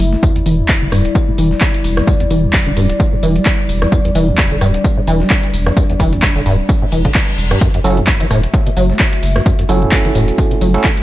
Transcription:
Already playing: analog synth pad A3 E4 E5
0.00 sub bass F#1, open hi-hat, tambourine
0.13 acid bass A3, snare
0.23 acid bass E2, analog synth pad G3 D5, kick, tambourine
0.36 acid bass E2, closed hi-hat
0.46 sub bass E1, acid bass E3, open hi-hat, tambourine
0.59 acid bass D2
0.68 acid bass E1, kick, snare, clap, tambourine
0.82 sub bass E1, acid bass D3
0.92 sub bass D1, acid bass G2, cross-stick, open hi-hat, tambourine
1.05 closed hi-hat
1.15 kick, tambourine
1.28 acid bass A2
1.38 sub bass E1, acid bass E3, open hi-hat, tambourine
1.51 acid bass G3, snare
1.61 kick, snare, clap, tambourine
1.74 closed hi-hat
1.84 sub bass E1, open hi-hat, tambourine
1.97 acid bass E2, cross-stick, snare
2.07 acid bass E2, kick, tambourine
2.20 acid bass E2, closed hi-hat
2.30 sub bass E1, acid bass E3, open hi-hat, tambourine
2.43 acid bass D2
2.53 acid bass E1, kick, snare, clap, tambourine
2.66 sub bass E1, acid bass D3, snare
2.77 sub bass D1, acid bass G2, open hi-hat, tambourine
2.90 closed hi-hat
3.00 kick, tambourine
3.13 acid bass A2
3.23 sub bass E1, acid bass E3, open hi-hat, tambourine
3.36 acid bass G3, closed hi-hat
3.45 kick, snare, clap, open hi-hat, tambourine
3.69 sub bass E1, open hi-hat, tambourine
3.82 acid bass E2, cross-stick, snare
3.92 acid bass E2, analog synth pad D4, kick, tambourine
4.05 acid bass E2, closed hi-hat
4.15 sub bass E1, acid bass E3, open hi-hat, tambourine
4.28 acid bass D2
4.38 acid bass E1, kick, snare, clap, tambourine
4.51 sub bass E1, acid bass D3
4.61 sub bass D1, acid bass G2, cross-stick, open hi-hat, tambourine
4.74 closed hi-hat
4.84 kick, tambourine
4.97 acid bass A2
5.07 sub bass E1, acid bass E3, open hi-hat, tambourine
5.20 acid bass G3, snare
5.30 kick, snare, clap, tambourine
5.43 closed hi-hat
5.54 sub bass E1, open hi-hat, tambourine
5.66 acid bass E2, cross-stick, snare
5.77 acid bass E2, kick, tambourine
5.90 acid bass E2, closed hi-hat
6.00 sub bass E1, acid bass E3, kick, open hi-hat, tambourine
6.13 acid bass D2, closed hi-hat
6.22 acid bass E1, kick, snare, clap, tambourine
6.36 sub bass E1, acid bass D3, snare
6.46 sub bass D1, acid bass G2, open hi-hat
6.69 kick, tambourine, reverse cymbal
6.82 acid bass A2
6.92 sub bass E1, acid bass E3, open hi-hat, tambourine
7.05 acid bass D3, kick, closed hi-hat
7.15 kick, snare, clap, open hi-hat, tambourine
7.38 sub bass E1, open hi-hat, tambourine
7.51 acid bass G2, cross-stick, closed hi-hat
7.61 acid bass F#2, analog synth pad A3 F#4 E5, kick, closed hi-hat, tambourine
7.74 acid bass F#2, closed hi-hat
7.84 sub bass F#1, acid bass F#3, tine electric piano C#4 E4 F#4 A4, open hi-hat, tambourine
7.97 acid bass E2, closed hi-hat
8.07 acid bass F#1, kick, snare, clap, closed hi-hat, tambourine
8.20 sub bass F#1, acid bass E3, closed hi-hat
8.31 sub bass E1, acid bass A2, cross-stick, open hi-hat, tambourine
8.43 closed hi-hat
8.54 kick, closed hi-hat, tambourine
8.67 acid bass B2, closed hi-hat
8.77 sub bass F#1, acid bass F#3, open hi-hat, tambourine
8.90 acid bass A3, snare
8.99 kick, snare, clap, closed hi-hat, tambourine
9.13 closed hi-hat
9.23 sub bass F#1, open hi-hat, tambourine
9.36 acid bass F#2, cross-stick, snare, closed hi-hat
9.46 acid bass F#2, kick, closed hi-hat, tambourine
9.59 acid bass F#2, closed hi-hat
9.69 sub bass F#1, acid bass F#3, tine electric piano C#4 E4 F#4 A4, open hi-hat, tambourine
9.82 acid bass E2, closed hi-hat
9.92 acid bass F#1, kick, snare, clap, closed hi-hat, tambourine
10.05 sub bass F#1, acid bass E3, snare, closed hi-hat
10.15 sub bass E1, acid bass A2, open hi-hat, tambourine
10.28 closed hi-hat
10.38 kick, closed hi-hat, tambourine
10.51 acid bass B2, closed hi-hat
10.61 sub bass F#1, acid bass F#3, open hi-hat, tambourine
10.74 acid bass A3, tine electric piano C#4 E4 F#4 A4, closed hi-hat
10.84 kick, snare, clap, open hi-hat, tambourine
10.97 closed hi-hat

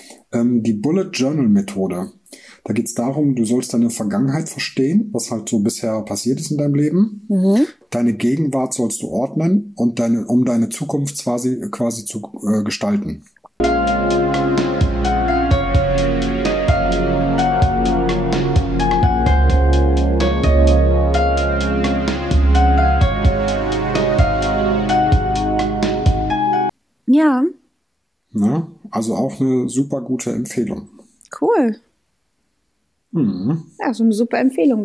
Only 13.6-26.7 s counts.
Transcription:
Already playing: 808-style bass A#1, analog synth pad C#3 G#3 F4, harp C#5 D#5
13.64 analog synth pad C4, harp F5, closed hi-hat
13.87 closed hi-hat
14.10 closed hi-hat
14.34 cross-stick, closed hi-hat
14.58 snare, closed hi-hat
14.81 808-style bass A#1, kick, closed hi-hat
15.04 harp F#5, closed hi-hat
15.28 harp F5
15.51 808-style bass F#1, analog synth pad F3 F#3 A#3, harp C#5, kick, closed hi-hat
15.75 808-style bass F#1, kick, closed hi-hat
15.98 closed hi-hat
16.22 closed hi-hat
16.45 harp D#5, snare, closed hi-hat
16.68 808-style bass F#1, harp F5, kick, closed hi-hat
16.92 closed hi-hat
17.38 harp F#5, closed hi-hat
17.62 808-style bass F#1, kick, closed hi-hat
17.85 closed hi-hat
18.09 cross-stick, closed hi-hat
18.33 snare, closed hi-hat
18.56 808-style bass F#1, kick, closed hi-hat
18.79 harp G#5, closed hi-hat
18.91 cross-stick
19.03 808-style bass A#1, harp F#5, kick
19.26 808-style bass C#2, analog synth pad G#3, harp C5, kick, closed hi-hat
19.50 808-style bass C#2, kick, closed hi-hat
19.73 closed hi-hat
19.97 closed hi-hat
20.20 harp C#5, snare, closed hi-hat
20.44 808-style bass C#2, harp D#5, kick, closed hi-hat
20.67 closed hi-hat
21.14 analog synth pad C4, harp F5, closed hi-hat
21.37 closed hi-hat
21.61 closed hi-hat
21.84 cross-stick, closed hi-hat
22.08 snare, closed hi-hat
22.31 808-style bass C#2, kick, closed hi-hat
22.55 harp F#5, closed hi-hat
22.77 harp F5
23.01 808-style bass G#1, analog synth pad C3 D#4 F#4, harp C#5, kick, closed hi-hat
23.25 808-style bass G#1, kick, closed hi-hat
23.48 closed hi-hat
23.72 closed hi-hat
23.95 harp D#5, snare, closed hi-hat
24.19 808-style bass G#1, harp F5, kick, closed hi-hat
24.42 closed hi-hat
24.89 harp F#5, closed hi-hat
25.12 808-style bass G#1, kick, closed hi-hat
25.36 closed hi-hat
25.59 cross-stick, closed hi-hat
25.83 snare, closed hi-hat
26.06 808-style bass G#1, kick, closed hi-hat
26.30 harp G#5
26.53 harp F#5

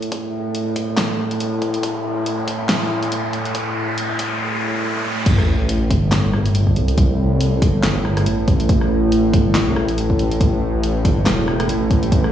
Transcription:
Already playing: synth drone A2, riser
0.02 closed hi-hat
0.12 kick, closed hi-hat
0.55 closed hi-hat
0.76 kick, open hi-hat
0.97 snare, clap, closed hi-hat
1.31 closed hi-hat
1.40 closed hi-hat
1.62 kick, closed hi-hat
1.74 closed hi-hat
1.83 kick, closed hi-hat
2.26 closed hi-hat
2.48 kick, open hi-hat
2.69 snare, clap, closed hi-hat
3.03 closed hi-hat
3.12 closed hi-hat
3.33 closed hi-hat
3.45 closed hi-hat
3.55 kick, closed hi-hat
3.98 closed hi-hat
4.19 kick, open hi-hat
5.26 detuned saw bass A1, synth drone A2, kick, closed hi-hat, crash, sub drop
5.38 cross-stick
5.69 closed hi-hat
5.90 detuned saw bass G1, kick, open hi-hat
6.12 snare, clap, closed hi-hat
6.33 cross-stick
6.46 closed hi-hat
6.55 closed hi-hat
6.67 kick
6.76 detuned saw bass C2, closed hi-hat
6.88 closed hi-hat
6.98 kick, closed hi-hat
7.41 closed hi-hat
7.62 detuned saw bass G1, kick, open hi-hat
7.83 snare, clap, closed hi-hat
8.05 cross-stick
8.17 cross-stick, closed hi-hat
8.26 detuned saw bass A1, closed hi-hat
8.48 kick, closed hi-hat
8.60 closed hi-hat
8.69 kick, closed hi-hat
8.81 cross-stick
9.12 closed hi-hat
9.33 detuned saw bass G1, kick, open hi-hat
9.55 snare, clap, closed hi-hat
9.67 detuned saw bass C2
9.76 detuned saw bass A1, cross-stick
9.88 closed hi-hat
9.98 closed hi-hat
10.10 kick
10.19 closed hi-hat
10.31 closed hi-hat
10.41 kick, closed hi-hat
10.84 closed hi-hat
11.05 detuned saw bass G1, kick, open hi-hat
11.26 detuned saw bass E1, snare, clap, closed hi-hat
11.48 cross-stick
11.60 cross-stick, closed hi-hat
11.69 detuned saw bass A1, closed hi-hat
11.91 kick, closed hi-hat
12.03 closed hi-hat
12.12 detuned saw bass A1, kick, closed hi-hat
12.24 cross-stick

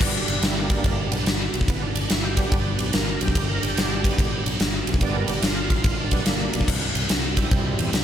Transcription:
0.00 fingered electric bass G1, tonewheel organ G3 B3 D4, kick, crash
0.16 tonewheel organ D4
0.28 fingered electric bass G1, ride
0.42 fingered electric bass G1, tonewheel organ E4, snare, ride
0.59 tonewheel organ A#3 D4
0.70 kick, ride
0.84 fingered electric bass G1, kick, ride
1.11 fingered electric bass B1, tonewheel organ G3 B3 D4, ride
1.26 fingered electric bass G1, snare, ride
1.54 fingered electric bass B1, ride
1.61 kick
1.68 fingered electric bass G1, tonewheel organ B3, kick, ride
1.82 tonewheel organ D4
1.95 fingered electric bass G1, ride
2.10 fingered electric bass G1, tonewheel organ E4, snare, ride
2.25 tonewheel organ G4
2.37 tonewheel organ G3 B3 D4, kick, ride
2.52 fingered electric bass G1, kick, ride
2.79 fingered electric bass B1, ride
2.93 fingered electric bass G1, tonewheel organ A#4, snare, ride
3.21 fingered electric bass B1, tonewheel organ G4, ride
3.28 kick
3.35 fingered electric bass G1, kick, ride
3.50 tonewheel organ A#4
3.63 fingered electric bass G1, tonewheel organ D4 G4, ride
3.77 fingered electric bass G1, snare, ride
4.03 tonewheel organ G3 B3 D4, kick, ride
4.18 fingered electric bass G1, kick, ride
4.46 fingered electric bass B1, ride
4.60 fingered electric bass G1, snare, ride
4.87 fingered electric bass B1, ride
4.94 kick
5.00 fingered electric bass G1, tonewheel organ G3 B3 D4, kick, ride
5.05 tonewheel organ D5
5.16 tonewheel organ A#4
5.28 fingered electric bass G1, tonewheel organ G4, ride
5.40 fingered electric bass G1, tonewheel organ E4, snare, ride
5.45 tonewheel organ F4
5.70 kick, ride
5.84 fingered electric bass G1, kick, ride
6.00 tonewheel organ D4
6.11 fingered electric bass B1, tonewheel organ G3 B3 D4, kick, ride
6.26 fingered electric bass G1, tonewheel organ A#3 D4, snare, ride
6.53 fingered electric bass B1, ride
6.61 kick
6.67 fingered electric bass C2, kick, crash
6.95 fingered electric bass C2, ride
7.09 fingered electric bass C2, snare, ride
7.37 tonewheel organ G3 C4 E4, kick, ride
7.51 fingered electric bass C2, kick, ride
7.79 fingered electric bass E2, ride
7.93 fingered electric bass C2, snare, ride

